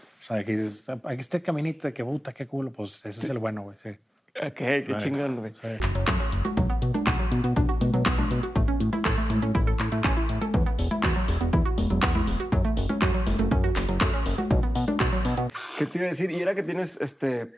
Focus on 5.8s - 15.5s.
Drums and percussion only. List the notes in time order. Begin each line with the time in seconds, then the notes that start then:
5.83 clap, closed hi-hat
5.95 closed hi-hat
6.08 kick, clap, closed hi-hat
6.20 closed hi-hat
6.32 closed hi-hat
6.45 closed hi-hat, high conga
6.57 kick, closed hi-hat
6.70 closed hi-hat
6.82 closed hi-hat
6.94 closed hi-hat, high conga
7.07 kick, clap, closed hi-hat
7.19 closed hi-hat
7.32 closed hi-hat
7.44 closed hi-hat
7.56 kick, closed hi-hat
7.69 closed hi-hat
7.81 closed hi-hat, high conga
7.94 closed hi-hat
8.06 kick, clap, closed hi-hat
8.18 closed hi-hat, high conga
8.31 closed hi-hat
8.43 closed hi-hat
8.56 kick, closed hi-hat
8.68 closed hi-hat
8.80 closed hi-hat
8.93 closed hi-hat, high conga
9.05 kick, clap, closed hi-hat
9.18 closed hi-hat
9.30 closed hi-hat, high conga
9.42 closed hi-hat
9.55 kick, closed hi-hat
9.67 closed hi-hat
9.80 clap, closed hi-hat
9.92 closed hi-hat
10.04 kick, clap, closed hi-hat
10.17 closed hi-hat
10.29 closed hi-hat
10.41 closed hi-hat, high conga
10.54 kick, closed hi-hat
10.66 closed hi-hat
10.79 open hi-hat
10.91 closed hi-hat, high conga
11.03 kick, clap, closed hi-hat
11.16 closed hi-hat
11.28 open hi-hat
11.41 closed hi-hat
11.53 kick, closed hi-hat
11.65 closed hi-hat
11.78 open hi-hat, high conga
11.90 closed hi-hat
12.03 kick, clap, closed hi-hat
12.15 closed hi-hat, high conga
12.27 open hi-hat
12.40 closed hi-hat
12.52 kick, closed hi-hat
12.65 closed hi-hat
12.77 open hi-hat
12.89 closed hi-hat, high conga
13.02 kick, clap, closed hi-hat
13.14 closed hi-hat
13.27 open hi-hat, high conga
13.39 closed hi-hat
13.51 kick, closed hi-hat
13.64 closed hi-hat
13.76 clap, open hi-hat
13.89 closed hi-hat
14.01 kick, clap, closed hi-hat
14.13 closed hi-hat
14.26 open hi-hat
14.38 closed hi-hat, high conga
14.51 kick, closed hi-hat
14.63 closed hi-hat
14.75 open hi-hat
14.88 closed hi-hat, high conga
15.00 kick, clap, closed hi-hat
15.13 closed hi-hat
15.25 open hi-hat
15.37 closed hi-hat